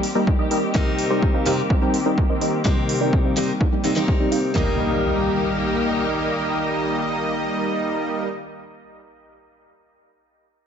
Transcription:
Already playing: D#3 G3 C4 G4
0.03 open hi-hat
0.15 G3 A#3 D#4 A#4 D#5
0.27 kick
0.39 G3 A#3 D#4 A#4 D#5
0.51 G3 A#3 D#4 A#4 D#5, open hi-hat
0.74 C3 D#3 G3 A#3 C4 D#4 G4 A#4 D#5, kick
0.99 open hi-hat
1.10 G3 C4 D#4 A#4 D5
1.23 kick
1.34 G3 C4 D#4 A#4 F5
1.46 C3 G3 C4 D#4 G4 A#4 F5, open hi-hat
1.70 G3 C4 D#4 A#4 F5, kick
1.82 G3 C4 D#4 A#4 G5
1.94 open hi-hat
2.06 G3 C4 D#4 A#4 D#5
2.18 kick
2.30 G3 C4 D#4 A#4 D#5
2.41 G3 C4 D#4 A#4 D#5, open hi-hat
2.64 C3 G3 C4 D#4 G4 A#4 D#5, kick
2.89 open hi-hat
3.01 G3 C4 D#4 A#4 D5
3.13 kick
3.25 G3 C4 D#4 A#4 F5
3.36 C3 G3 C4 D#4 G4 A#4 F5, open hi-hat
3.61 G3 C4 D#4 A#4 F5, kick
3.72 G3 C4 D#4 A#4 G5
3.84 C3 G3 C4 D#4 G4 A#4 F5, open hi-hat
3.95 C3 G3 C4 D#4 G4 A#4 F5
4.08 kick
4.20 G3 C4 D#4 A#4 D5
4.32 G3 C4 D#4 A#4 F5, open hi-hat
4.54 D#3 G3 A#3 D#4 G4 A#4 D#5, kick, floor tom, impact

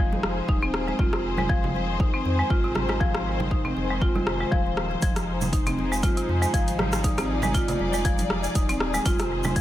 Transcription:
Already playing: F1 F3 D#4 G#4 C5
0.00 F3
0.12 high conga
0.23 F1, cross-stick, muted conga
0.48 D#1 D#4, kick, high conga
0.62 C4, muted conga
0.74 cross-stick
0.88 G#3, muted conga
0.98 F1 D#3 C4 F4, kick, high conga
1.13 C3, cross-stick, muted conga
1.38 G#3, high conga, low conga
1.49 F3, kick, muted conga
1.64 low conga
1.75 muted conga, high conga
2.00 D#4, kick, muted conga, high conga
2.14 C4
2.25 F2, muted conga
2.39 G#3
2.50 G#1 F4, kick
2.64 C3, muted conga
2.75 cross-stick, high conga, low conga
2.89 G#3, cross-stick, muted conga
3.01 F3, kick, high conga
3.15 cross-stick, muted conga
3.40 high conga, low conga
3.51 D#4, kick, muted conga
3.65 C4, low conga
3.76 F1, muted conga, high conga
3.90 G#3
4.01 F4, kick, muted conga
4.15 C3, high conga
4.27 F1, cross-stick, muted conga
4.40 G#3
4.52 D#1 F3, kick, high conga
4.66 muted conga
4.77 cross-stick
4.91 muted conga
5.02 F1 F3 D#4 G#4, kick, closed hi-hat, high conga, shaker
5.16 cross-stick, closed hi-hat, muted conga, shaker
5.41 high conga, low conga, shaker
5.53 D#4, kick, closed hi-hat, shaker
5.66 C4, closed hi-hat, low conga, shaker
5.78 muted conga, high conga
5.92 G#3, shaker
6.03 F4, kick, closed hi-hat, muted conga, high conga, shaker
6.17 C3, closed hi-hat, shaker
6.29 F2, muted conga
6.42 G#3, closed hi-hat, shaker
6.53 G#1 F3, kick, closed hi-hat, shaker
6.68 closed hi-hat, muted conga, shaker
6.79 cross-stick, high conga, low conga
6.92 cross-stick, closed hi-hat, muted conga, shaker
7.04 D#4 D5, kick, closed hi-hat, high conga, shaker
7.18 C4, cross-stick, closed hi-hat, muted conga, shaker
7.42 G#3, high conga, low conga, shaker
7.54 F4, kick, closed hi-hat, muted conga, shaker
7.68 C3, closed hi-hat, low conga, shaker
7.79 F1, muted conga, high conga
7.93 G#3, shaker
8.05 F3, kick, closed hi-hat, muted conga, shaker
8.18 closed hi-hat, high conga, shaker
8.30 F1, cross-stick, muted conga
8.44 closed hi-hat, shaker
8.55 D#1 D#4, kick, closed hi-hat, high conga, shaker
8.69 C4, closed hi-hat, muted conga, shaker
8.80 cross-stick
8.94 G#3, closed hi-hat, muted conga, shaker
9.05 F1 D#3 C4 F4 C5, kick, closed hi-hat, riser, high conga, shaker
9.19 C3, cross-stick, closed hi-hat, muted conga, shaker
9.44 G#3, high conga, low conga, shaker
9.56 F3, kick, closed hi-hat, muted conga, shaker

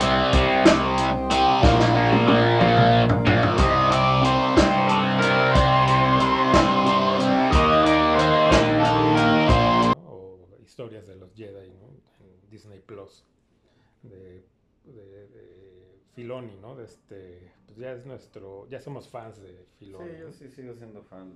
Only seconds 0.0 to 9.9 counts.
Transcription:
Already playing: C2 G4 C5 D#5
0.01 C3 G3 C4, closed hi-hat
0.33 C2 C3 G3 C4, kick, closed hi-hat
0.64 C2 C3 G3 C4, snare, closed hi-hat
0.98 closed hi-hat
1.30 C3 G3 C4, closed hi-hat
1.62 A#1 A#2 F3 A#3 F4 A#4 D5, kick, snare
1.79 snare
1.95 A#2 F3 A#3
2.12 high tom
2.26 A#1 A#2 F3 A#3, high tom
2.60 A#1 A#2 F3 A#3, mid tom
2.77 mid tom
3.09 floor tom
3.25 A#2 F3 A#3, floor tom
3.43 floor tom
3.56 C2 C3 G3 C4 D#4 G4 C5 D#5, kick, closed hi-hat
3.90 G3 C4 D5, closed hi-hat
4.22 C3 G3 C4 C5, closed hi-hat
4.56 G2 G3 C4 C5, kick, snare, closed hi-hat
4.87 C3 G3 A4, closed hi-hat
4.92 C4
5.19 C4 A#4, closed hi-hat
5.23 G3
5.52 C2 C3 C5, kick, closed hi-hat
5.56 G3 C4
5.87 G3 C4, closed hi-hat
6.19 C3 G3 C4, closed hi-hat
6.53 G2 G3 C4, kick, snare, closed hi-hat
6.86 C3 G3 C4, closed hi-hat
7.18 G3 C4, closed hi-hat
7.51 D#2 D#3 A#3 G4 D#5, kick, closed hi-hat
7.55 D#4
7.83 D#4 D5, closed hi-hat
7.87 A#3
8.15 D#3 C5
8.19 A#3 D#4, closed hi-hat
8.47 A#1 D#4 C5, kick
8.52 A#3, snare, closed hi-hat
8.80 D#3 A4
8.85 A#3 D#4, closed hi-hat
9.15 D#4 A#4, closed hi-hat
9.19 A#3
9.47 A#1 A#2 F3 A#3 D4 F4 C5, kick, closed hi-hat
9.81 F3 A#3, closed hi-hat

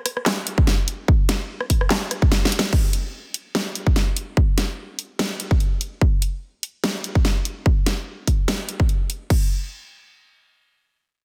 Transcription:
0.06 cross-stick, open hi-hat
0.17 cross-stick
0.26 snare, clap
0.47 closed hi-hat
0.58 kick
0.67 snare, closed hi-hat
0.88 closed hi-hat
1.08 kick
1.29 snare, closed hi-hat
1.61 cross-stick
1.70 kick, open hi-hat
1.81 cross-stick
1.90 snare, clap
2.11 cross-stick, closed hi-hat
2.22 kick
2.32 snare, closed hi-hat
2.45 snare
2.52 closed hi-hat
2.59 snare
2.73 kick, crash
2.93 closed hi-hat
3.34 closed hi-hat
3.55 snare
3.75 closed hi-hat
3.87 kick
3.96 snare, closed hi-hat
4.17 closed hi-hat
4.37 kick
4.58 snare, closed hi-hat
4.99 closed hi-hat
5.19 snare
5.40 closed hi-hat
5.51 kick
5.60 closed hi-hat
5.81 closed hi-hat
6.01 kick
6.22 closed hi-hat
6.63 closed hi-hat
6.84 snare
7.04 closed hi-hat
7.15 kick
7.25 snare, closed hi-hat
7.45 closed hi-hat
7.66 kick
7.86 snare, closed hi-hat
8.28 kick, closed hi-hat
8.48 snare
8.69 closed hi-hat
8.80 kick
8.89 closed hi-hat
9.10 closed hi-hat
9.30 kick, crash

